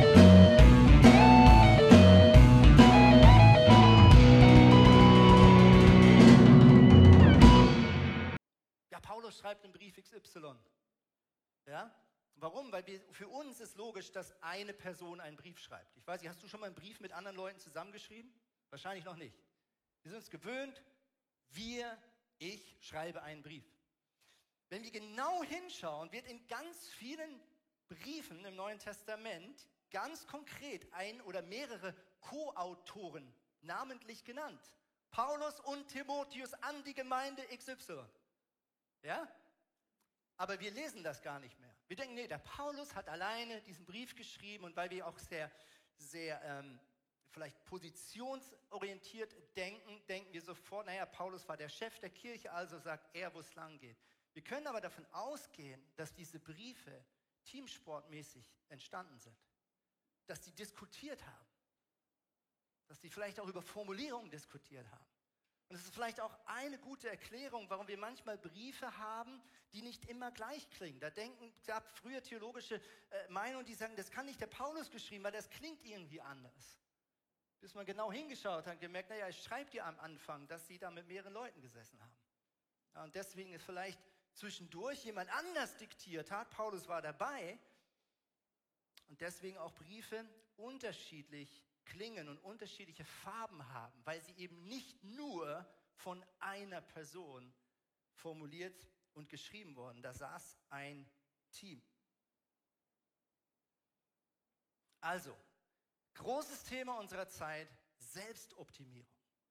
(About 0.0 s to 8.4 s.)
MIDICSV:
0, 0, Header, 1, 8, 480
1, 0, Start_track
1, 0, Tempo, 439883
1, 644, Time_signature, 4, 2, 24, 8
1, 9131, End_track
2, 0, Start_track
2, 0, Title_t, "Electric slide guitar"
2, 0, Program_c, 0, 29
2, 17, Note_on_c, 0, 74, 79
2, 165, Note_off_c, 0, 74, 0
2, 191, Note_on_c, 0, 75, 86
2, 644, Note_off_c, 0, 75, 0
2, 1152, Note_on_c, 0, 78, 103
2, 1311, Note_off_c, 0, 78, 0
2, 1311, Note_on_c, 0, 81, 76
2, 1765, Note_off_c, 0, 81, 0
2, 1776, Note_on_c, 0, 78, 79
2, 1927, Note_off_c, 0, 78, 0
2, 1941, Note_on_c, 0, 74, 66
2, 2090, Note_off_c, 0, 74, 0
2, 2100, Note_on_c, 0, 75, 89
2, 2560, Note_off_c, 0, 75, 0
2, 3056, Note_on_c, 0, 83, 93
2, 3195, Note_off_c, 0, 83, 0
2, 3200, Note_on_c, 0, 80, 69
2, 3359, Note_off_c, 0, 80, 0
2, 3393, Note_on_c, 0, 75, 86
2, 3536, Note_off_c, 0, 75, 0
2, 3545, Note_on_c, 0, 83, 96
2, 3692, Note_off_c, 0, 83, 0
2, 3704, Note_on_c, 0, 80, 84
2, 3852, Note_off_c, 0, 80, 0
2, 3872, Note_on_c, 0, 75, 83
2, 4016, Note_off_c, 0, 75, 0
2, 4036, Note_on_c, 0, 83, 82
2, 4170, Note_off_c, 0, 83, 0
2, 4183, Note_on_c, 0, 83, 95
2, 4486, Note_off_c, 0, 83, 0
2, 4826, Note_on_c, 0, 78, 83
2, 5128, Note_off_c, 0, 78, 0
2, 5151, Note_on_c, 0, 83, 70
2, 5295, Note_off_c, 0, 83, 0
2, 5309, Note_on_c, 0, 83, 94
2, 7989, Note_off_c, 0, 83, 0
2, 8098, Note_on_c, 0, 83, 89
2, 8268, Note_off_c, 0, 83, 0
2, 9131, End_track
3, 0, Start_track
3, 0, Title_t, "Lead electric guitar"
3, 0, Program_c, 1, 29
3, 25, Note_on_c, 1, 69, 84
3, 163, Note_off_c, 1, 69, 0
3, 191, Note_on_c, 1, 71, 77
3, 625, Note_off_c, 1, 71, 0
3, 1158, Note_on_c, 1, 75, 76
3, 1307, Note_off_c, 1, 75, 0
3, 1307, Note_on_c, 1, 78, 69
3, 1773, Note_off_c, 1, 78, 0
3, 1777, Note_on_c, 1, 75, 75
3, 1921, Note_off_c, 1, 75, 0
3, 1948, Note_on_c, 1, 69, 80
3, 2087, Note_off_c, 1, 69, 0
3, 2109, Note_on_c, 1, 71, 85
3, 2545, Note_off_c, 1, 71, 0
3, 3057, Note_on_c, 1, 78, 77
3, 3202, Note_off_c, 1, 78, 0
3, 3215, Note_on_c, 1, 76, 76
3, 3360, Note_off_c, 1, 76, 0
3, 3388, Note_on_c, 1, 71, 67
3, 3528, Note_off_c, 1, 71, 0
3, 3533, Note_on_c, 1, 78, 73
3, 3680, Note_off_c, 1, 78, 0
3, 3699, Note_on_c, 1, 76, 67
3, 3843, Note_off_c, 1, 76, 0
3, 3871, Note_on_c, 1, 71, 81
3, 4009, Note_off_c, 1, 71, 0
3, 4024, Note_on_c, 1, 78, 74
3, 4166, Note_off_c, 1, 78, 0
3, 4179, Note_on_c, 1, 80, 73
3, 4472, Note_off_c, 1, 80, 0
3, 4833, Note_on_c, 1, 63, 75
3, 5119, Note_off_c, 1, 63, 0
3, 5161, Note_on_c, 1, 68, 73
3, 5295, Note_off_c, 1, 68, 0
3, 5332, Note_on_c, 1, 66, 73
3, 8001, Note_off_c, 1, 66, 0
3, 8131, Note_on_c, 1, 66, 74
3, 8279, Note_off_c, 1, 66, 0
3, 9131, End_track
4, 0, Start_track
4, 0, Title_t, "Overdriven electric guitar"
4, 0, Program_c, 2, 29
4, 159, Note_on_c, 2, 54, 96
4, 473, Note_off_c, 2, 54, 0
4, 639, Note_on_c, 2, 47, 108
4, 945, Note_off_c, 2, 47, 0
4, 950, Note_on_c, 2, 50, 98
4, 1103, Note_off_c, 2, 50, 0
4, 1108, Note_on_c, 2, 47, 98
4, 1592, Note_off_c, 2, 47, 0
4, 1605, Note_on_c, 2, 45, 91
4, 1917, Note_off_c, 2, 45, 0
4, 2072, Note_on_c, 2, 54, 111
4, 2391, Note_off_c, 2, 54, 0
4, 2558, Note_on_c, 2, 47, 103
4, 2866, Note_off_c, 2, 47, 0
4, 2870, Note_on_c, 2, 50, 110
4, 3028, Note_off_c, 2, 50, 0
4, 3032, Note_on_c, 2, 47, 98
4, 3512, Note_off_c, 2, 47, 0
4, 3517, Note_on_c, 2, 45, 107
4, 3834, Note_off_c, 2, 45, 0
4, 4007, Note_on_c, 2, 45, 98
4, 4465, Note_off_c, 2, 45, 0
4, 4469, Note_on_c, 2, 47, 90
4, 4491, Note_on_c, 2, 54, 97
4, 4517, Note_on_c, 2, 59, 101
4, 8075, Note_off_c, 2, 47, 0
4, 8079, Note_on_c, 2, 47, 84
4, 8099, Note_off_c, 2, 54, 0
4, 8103, Note_on_c, 2, 54, 95
4, 8120, Note_off_c, 2, 59, 0
4, 8125, Note_on_c, 2, 59, 100
4, 8264, Note_off_c, 2, 47, 0
4, 8276, Note_off_c, 2, 54, 0
4, 8287, Note_off_c, 2, 59, 0
4, 9131, End_track
5, 0, Start_track
5, 0, Title_t, "Picked electric bass"
5, 0, Program_c, 3, 34
5, 158, Note_on_c, 3, 42, 91
5, 459, Note_off_c, 3, 42, 0
5, 648, Note_on_c, 3, 35, 89
5, 945, Note_off_c, 3, 35, 0
5, 967, Note_on_c, 3, 38, 91
5, 1115, Note_off_c, 3, 38, 0
5, 1122, Note_on_c, 3, 35, 100
5, 1571, Note_off_c, 3, 35, 0
5, 1600, Note_on_c, 3, 33, 93
5, 1902, Note_off_c, 3, 33, 0
5, 2100, Note_on_c, 3, 42, 96
5, 2393, Note_off_c, 3, 42, 0
5, 2562, Note_on_c, 3, 35, 79
5, 2864, Note_off_c, 3, 35, 0
5, 2886, Note_on_c, 3, 38, 95
5, 3035, Note_off_c, 3, 38, 0
5, 3045, Note_on_c, 3, 35, 90
5, 3493, Note_off_c, 3, 35, 0
5, 3519, Note_on_c, 3, 33, 89
5, 3822, Note_off_c, 3, 33, 0
5, 4009, Note_on_c, 3, 33, 86
5, 4455, Note_off_c, 3, 33, 0
5, 4491, Note_on_c, 3, 35, 85
5, 7980, Note_off_c, 3, 35, 0
5, 8099, Note_on_c, 3, 35, 94
5, 8262, Note_off_c, 3, 35, 0
5, 9131, End_track
6, 0, Start_track
6, 0, Title_t, "Muted overdriven electric guitar strokes"
6, 491, Note_on_c, 9, 29, 62
6, 601, Note_off_c, 9, 29, 0
6, 1921, Note_on_c, 9, 29, 61
6, 2031, Note_off_c, 9, 29, 0
6, 2403, Note_on_c, 9, 29, 60
6, 2512, Note_off_c, 9, 29, 0
6, 3844, Note_on_c, 9, 29, 53
6, 3953, Note_off_c, 9, 29, 0
6, 9131, End_track
7, 0, Start_track
7, 0, Title_t, "Muted picked electric bass strokes"
7, 10, Note_on_c, 9, 29, 40
7, 119, Note_off_c, 9, 29, 0
7, 485, Note_on_c, 9, 29, 44
7, 594, Note_off_c, 9, 29, 0
7, 1927, Note_on_c, 9, 29, 39
7, 2037, Note_off_c, 9, 29, 0
7, 2403, Note_on_c, 9, 29, 36
7, 2512, Note_off_c, 9, 29, 0
7, 3857, Note_on_c, 9, 29, 38
7, 3966, Note_off_c, 9, 29, 0
7, 9131, End_track
8, 0, Start_track
8, 0, Title_t, "Drums"
8, 158, Note_on_c, 9, 46, 52
8, 178, Note_on_c, 9, 38, 83
8, 268, Note_off_c, 9, 46, 0
8, 287, Note_off_c, 9, 38, 0
8, 637, Note_on_c, 9, 46, 61
8, 640, Note_on_c, 9, 36, 110
8, 746, Note_off_c, 9, 46, 0
8, 750, Note_off_c, 9, 36, 0
8, 959, Note_on_c, 9, 36, 80
8, 1068, Note_off_c, 9, 36, 0
8, 1116, Note_on_c, 9, 46, 61
8, 1136, Note_on_c, 9, 38, 105
8, 1225, Note_off_c, 9, 46, 0
8, 1245, Note_off_c, 9, 38, 0
8, 1597, Note_on_c, 9, 36, 105
8, 1597, Note_on_c, 9, 46, 51
8, 1706, Note_off_c, 9, 46, 0
8, 1707, Note_off_c, 9, 36, 0
8, 2066, Note_on_c, 9, 46, 51
8, 2086, Note_on_c, 9, 38, 96
8, 2176, Note_off_c, 9, 46, 0
8, 2195, Note_off_c, 9, 38, 0
8, 2553, Note_on_c, 9, 46, 57
8, 2556, Note_on_c, 9, 36, 98
8, 2662, Note_off_c, 9, 46, 0
8, 2665, Note_off_c, 9, 36, 0
8, 2878, Note_on_c, 9, 36, 86
8, 2987, Note_off_c, 9, 36, 0
8, 3021, Note_on_c, 9, 46, 58
8, 3040, Note_on_c, 9, 38, 100
8, 3130, Note_off_c, 9, 46, 0
8, 3150, Note_off_c, 9, 38, 0
8, 3521, Note_on_c, 9, 36, 99
8, 3522, Note_on_c, 9, 46, 48
8, 3631, Note_off_c, 9, 36, 0
8, 3631, Note_off_c, 9, 46, 0
8, 4030, Note_on_c, 9, 38, 51
8, 4139, Note_off_c, 9, 38, 0
8, 4337, Note_on_c, 9, 45, 89
8, 4405, Note_on_c, 9, 43, 78
8, 4446, Note_off_c, 9, 45, 0
8, 4484, Note_on_c, 9, 49, 87
8, 4489, Note_on_c, 9, 36, 106
8, 4515, Note_off_c, 9, 43, 0
8, 4593, Note_off_c, 9, 49, 0
8, 4598, Note_off_c, 9, 36, 0
8, 4810, Note_on_c, 9, 36, 58
8, 4810, Note_on_c, 9, 49, 42
8, 4892, Note_on_c, 9, 57, 47
8, 4919, Note_off_c, 9, 36, 0
8, 4919, Note_off_c, 9, 49, 0
8, 4970, Note_on_c, 9, 36, 65
8, 4978, Note_on_c, 9, 49, 49
8, 5001, Note_off_c, 9, 57, 0
8, 5080, Note_off_c, 9, 36, 0
8, 5087, Note_off_c, 9, 49, 0
8, 5139, Note_on_c, 9, 57, 52
8, 5248, Note_off_c, 9, 57, 0
8, 5291, Note_on_c, 9, 36, 66
8, 5294, Note_on_c, 9, 49, 54
8, 5371, Note_on_c, 9, 57, 48
8, 5400, Note_off_c, 9, 36, 0
8, 5403, Note_off_c, 9, 49, 0
8, 5451, Note_on_c, 9, 36, 56
8, 5460, Note_on_c, 9, 49, 45
8, 5480, Note_off_c, 9, 57, 0
8, 5560, Note_off_c, 9, 36, 0
8, 5569, Note_off_c, 9, 49, 0
8, 5620, Note_on_c, 9, 57, 45
8, 5729, Note_off_c, 9, 57, 0
8, 5772, Note_on_c, 9, 36, 61
8, 5776, Note_on_c, 9, 49, 44
8, 5858, Note_on_c, 9, 57, 56
8, 5882, Note_off_c, 9, 36, 0
8, 5885, Note_off_c, 9, 49, 0
8, 5925, Note_on_c, 9, 49, 48
8, 5926, Note_on_c, 9, 36, 60
8, 5967, Note_off_c, 9, 57, 0
8, 6034, Note_off_c, 9, 49, 0
8, 6035, Note_off_c, 9, 36, 0
8, 6096, Note_on_c, 9, 57, 47
8, 6205, Note_off_c, 9, 57, 0
8, 6251, Note_on_c, 9, 36, 60
8, 6255, Note_on_c, 9, 49, 48
8, 6333, Note_on_c, 9, 57, 47
8, 6360, Note_off_c, 9, 36, 0
8, 6364, Note_off_c, 9, 49, 0
8, 6407, Note_on_c, 9, 36, 67
8, 6410, Note_on_c, 9, 49, 51
8, 6442, Note_off_c, 9, 57, 0
8, 6516, Note_off_c, 9, 36, 0
8, 6520, Note_off_c, 9, 49, 0
8, 6570, Note_on_c, 9, 57, 54
8, 6679, Note_off_c, 9, 57, 0
8, 6752, Note_on_c, 9, 38, 73
8, 6833, Note_off_c, 9, 38, 0
8, 6833, Note_on_c, 9, 38, 91
8, 6882, Note_on_c, 9, 48, 90
8, 6942, Note_off_c, 9, 38, 0
8, 6991, Note_off_c, 9, 48, 0
8, 7046, Note_on_c, 9, 48, 103
8, 7155, Note_off_c, 9, 48, 0
8, 7213, Note_on_c, 9, 48, 101
8, 7303, Note_on_c, 9, 47, 89
8, 7322, Note_off_c, 9, 48, 0
8, 7372, Note_off_c, 9, 47, 0
8, 7372, Note_on_c, 9, 47, 87
8, 7481, Note_off_c, 9, 47, 0
8, 7533, Note_on_c, 9, 45, 95
8, 7642, Note_off_c, 9, 45, 0
8, 7691, Note_on_c, 9, 45, 101
8, 7778, Note_off_c, 9, 45, 0
8, 7778, Note_on_c, 9, 45, 103
8, 7854, Note_on_c, 9, 43, 88
8, 7887, Note_off_c, 9, 45, 0
8, 7963, Note_off_c, 9, 43, 0
8, 8010, Note_on_c, 9, 43, 88
8, 8088, Note_on_c, 9, 49, 97
8, 8095, Note_on_c, 9, 36, 110
8, 8108, Note_on_c, 9, 38, 97
8, 8119, Note_off_c, 9, 43, 0
8, 8198, Note_off_c, 9, 49, 0
8, 8204, Note_off_c, 9, 36, 0
8, 8217, Note_off_c, 9, 38, 0
8, 9131, End_track
0, 0, End_of_file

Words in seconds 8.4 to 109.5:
Ja, Paulus schreibt einen Brief XY. Ja? Warum? Weil wir, für uns ist logisch, dass eine Person einen Brief schreibt. Ich weiß nicht, hast du schon mal einen Brief mit anderen Leuten zusammengeschrieben? Wahrscheinlich noch nicht. Wir sind uns gewöhnt, wir, ich schreibe einen Brief. Wenn wir genau hinschauen, wird in ganz vielen Briefen im Neuen Testament ganz konkret ein oder mehrere Co-Autoren namentlich genannt. Paulus und Timotheus an die Gemeinde XY. Ja? Aber wir lesen das gar nicht mehr. Wir denken, nee, der Paulus hat alleine diesen Brief geschrieben und weil wir auch sehr, sehr ähm, vielleicht positionsorientiert denken, denken wir sofort, naja, Paulus war der Chef der Kirche, also sagt er, wo es lang geht. Wir können aber davon ausgehen, dass diese Briefe teamsportmäßig entstanden sind, dass sie diskutiert haben, dass sie vielleicht auch über Formulierungen diskutiert haben. Und es ist vielleicht auch eine gute Erklärung, warum wir manchmal Briefe haben, die nicht immer gleich klingen. Da denken, gab früher theologische äh, Meinungen, die sagen, das kann nicht der Paulus geschrieben, weil das klingt irgendwie anders. Bis man genau hingeschaut hat und gemerkt, naja, es schreibt ihr am Anfang, dass sie da mit mehreren Leuten gesessen haben. Und deswegen ist vielleicht zwischendurch jemand anders diktiert hat. Paulus war dabei. Und deswegen auch Briefe unterschiedlich klingen und unterschiedliche Farben haben, weil sie eben nicht nur von einer Person formuliert und geschrieben wurden. Da saß ein Team. Also, großes Thema unserer Zeit, Selbstoptimierung.